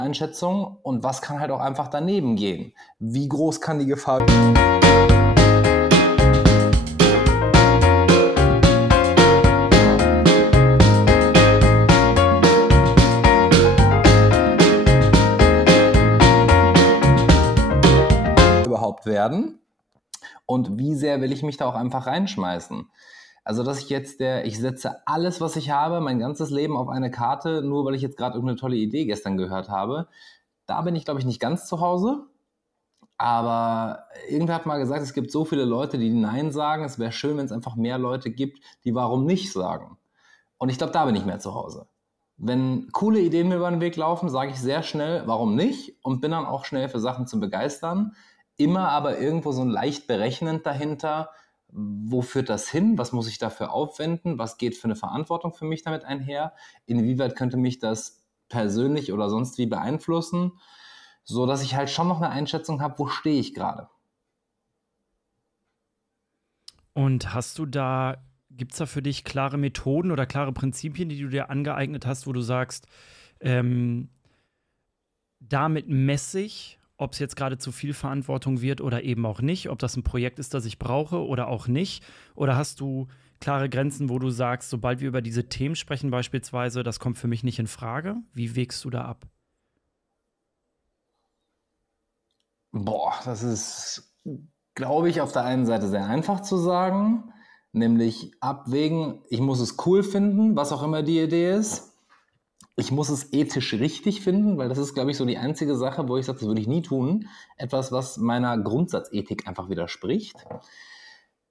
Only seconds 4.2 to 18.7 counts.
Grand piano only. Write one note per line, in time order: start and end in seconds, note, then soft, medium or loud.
4.28 4.47 C#4 medium
4.28 4.47 F4 medium
4.28 4.47 A#4 medium
4.55 4.74 C#4 medium
4.55 4.75 F4 medium
4.55 4.74 A#4 loud
4.83 5.02 C#4 loud
4.83 5.02 F4 loud
4.83 5.02 A#4 loud
5.09 5.28 C#4 medium
5.09 5.29 F4 medium
5.09 5.29 A#4 medium
5.37 5.56 C4 loud
5.37 5.56 D#4 loud
5.37 5.56 G#4 loud
5.64 5.83 C4 medium
5.64 5.83 D#4 medium
5.64 5.83 G#4 medium
5.91 6.10 C4 medium
5.91 6.11 D#4 medium
5.91 6.11 G#4 medium
6.18 6.38 C4 medium
6.18 6.38 D#4 medium
6.18 6.38 G#4 medium
6.46 6.65 C4 medium
6.46 6.65 D#4 medium
6.46 6.65 G#4 medium
7.01 7.14 A#3 medium
7.01 7.13 G4 medium
7.14 7.28 C4 medium
7.14 7.27 G#4 medium
7.28 7.41 A#4 medium
7.41 7.67 D#4 soft
7.41 7.67 C5 medium
7.54 7.73 C#4 loud
7.54 7.74 F4 medium
7.54 7.74 A#4 loud
7.82 8.01 C#4 medium
7.82 8.01 F4 medium
7.82 8.01 A#4 medium
8.08 8.28 C#4 medium
8.08 8.28 F4 medium
8.08 8.28 C5 medium
8.36 8.55 C#4 medium
8.36 8.55 F4 medium
8.36 8.55 G4 medium
8.63 8.82 C#4 medium
8.63 8.83 F4 medium
8.63 8.83 C#5 medium
8.90 9.09 C#4 medium
8.90 9.10 F4 medium
8.90 9.10 C5 loud
9.17 9.36 C#4 medium
9.17 9.37 F4 medium
9.17 9.37 A#4 loud
9.44 9.63 C#4 medium
9.44 9.64 F4 medium
9.44 9.64 A#4 medium
9.72 9.91 C4 loud
9.72 9.91 D#4 medium
9.72 9.91 G#4 loud
9.99 10.18 C4 medium
9.99 10.18 D#4 medium
9.99 10.18 F4 medium
10.27 10.45 C4 medium
10.27 10.46 D#4 medium
10.27 10.46 G#4 medium
10.53 10.72 C4 medium
10.53 10.72 D#4 medium
10.53 10.72 G#4 medium
10.80 10.99 C4 medium
10.80 10.99 D#4 medium
10.80 10.99 A#4 medium
11.07 11.26 C4 medium
11.07 11.26 D#4 medium
11.07 11.27 G#4 loud
11.35 11.54 C4 loud
11.35 11.54 D#4 loud
11.35 11.54 G#4 loud
11.63 11.81 C4 medium
11.63 11.81 D#4 medium
11.63 11.81 G#4 medium
11.89 12.08 C#4 loud
11.89 12.08 F4 loud
11.89 12.08 A#4 loud
12.16 12.35 C#4 medium
12.16 12.35 F4 medium
12.16 12.35 C#5 medium
12.43 12.62 C#4 medium
12.43 12.62 F4 medium
12.43 12.62 A#4 medium
12.70 12.89 C#4 medium
12.70 12.89 F4 medium
12.70 12.89 A#4 medium
12.97 13.16 C#4 medium
12.97 13.16 F4 medium
12.97 13.16 A#4 medium
13.24 13.43 C#4 medium
13.24 13.43 F4 medium
13.24 13.43 A#4 loud
13.65 13.78 C5 soft
13.65 13.78 G#5 medium
13.78 13.92 A#4 medium
13.78 13.91 G5 medium
13.91 14.03 G#4 medium
13.91 14.17 F5 medium
14.04 14.24 C4 loud
14.04 14.24 D#4 medium
14.04 14.24 G#4 loud
14.31 14.51 C4 medium
14.31 14.51 D#4 medium
14.31 14.51 F4 medium
14.58 14.78 C4 medium
14.58 14.78 D#4 medium
14.58 14.78 G#4 medium
14.86 15.05 C4 medium
14.86 15.05 D#4 medium
14.86 15.06 G#4 medium
15.13 15.32 C4 medium
15.13 15.32 D#4 medium
15.13 15.32 A#4 medium
15.39 15.59 C4 loud
15.39 15.59 D#4 medium
15.39 15.59 G#4 loud
15.67 15.86 C4 loud
15.67 15.86 D#4 loud
15.67 15.86 G#4 loud
15.94 16.13 C4 medium
15.94 16.13 D#4 medium
15.94 16.14 G#4 medium
16.20 16.40 C#4 medium
16.20 16.40 F4 medium
16.20 16.40 A#4 loud
16.48 16.67 C#4 medium
16.48 16.68 F4 medium
16.48 16.68 A#4 loud
16.74 16.94 C#4 medium
16.74 16.94 F4 medium
16.74 16.94 A#4 medium
17.01 17.21 C#4 medium
17.01 17.21 F4 medium
17.01 17.22 A#4 medium
17.28 17.48 D#4 medium
17.28 17.48 G4 medium
17.28 17.48 A#4 medium
17.56 17.70 C#4 soft
17.56 17.70 A#4 medium
17.70 17.83 D#4 soft
17.70 17.83 C5 medium
17.83 17.97 F4 medium
17.83 17.96 C#5 medium
17.83 18.34 A#5 medium
17.96 18.10 G4 medium
17.96 18.10 D#5 medium
18.11 18.24 F5 medium
18.24 18.50 G4 soft
18.24 18.50 D#5 medium
18.37 18.56 F4 loud
18.37 18.57 G#4 medium
18.37 18.57 C5 loud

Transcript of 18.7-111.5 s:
überhaupt werden? Und wie sehr will ich mich da auch einfach reinschmeißen? Also, dass ich jetzt der, ich setze alles, was ich habe, mein ganzes Leben auf eine Karte, nur weil ich jetzt gerade irgendeine tolle Idee gestern gehört habe, da bin ich, glaube ich, nicht ganz zu Hause. Aber irgendwer hat mal gesagt, es gibt so viele Leute, die Nein sagen. Es wäre schön, wenn es einfach mehr Leute gibt, die Warum nicht sagen. Und ich glaube, da bin ich mehr zu Hause. Wenn coole Ideen mir über den Weg laufen, sage ich sehr schnell, warum nicht? Und bin dann auch schnell für Sachen zu begeistern. Immer aber irgendwo so ein leicht berechnend dahinter. Wo führt das hin? Was muss ich dafür aufwenden? Was geht für eine Verantwortung für mich damit einher? Inwieweit könnte mich das persönlich oder sonst wie beeinflussen, so dass ich halt schon noch eine Einschätzung habe, wo stehe ich gerade. Und hast du da, gibt es da für dich klare Methoden oder klare Prinzipien, die du dir angeeignet hast, wo du sagst, ähm, damit messe ich, ob es jetzt gerade zu viel Verantwortung wird oder eben auch nicht, ob das ein Projekt ist, das ich brauche oder auch nicht? Oder hast du klare Grenzen, wo du sagst, sobald wir über diese Themen sprechen, beispielsweise, das kommt für mich nicht in Frage? Wie wägst du da ab? Boah, das ist, glaube ich, auf der einen Seite sehr einfach zu sagen, nämlich abwägen, ich muss es cool finden, was auch immer die Idee ist ich muss es ethisch richtig finden, weil das ist, glaube ich, so die einzige Sache, wo ich sage, das würde ich nie tun. Etwas, was meiner Grundsatzethik einfach widerspricht.